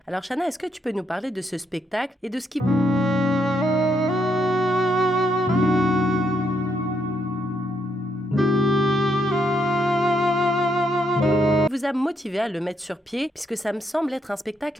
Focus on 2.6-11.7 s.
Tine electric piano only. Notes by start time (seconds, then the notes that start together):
2.61 B2 F#3
2.66 A#3 C#4
2.70 D#4
5.47 B2 F#3
5.51 A#3 C#4
5.56 D4
5.63 D#4
8.31 C#3 G#3
8.36 C4 D#4
8.40 F4
11.16 C#3 G#3
11.21 D#4 C5
11.25 G4
11.32 G#4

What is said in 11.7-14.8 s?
vous a motivé à le mettre sur pied, puisque ça me semble être un spectacle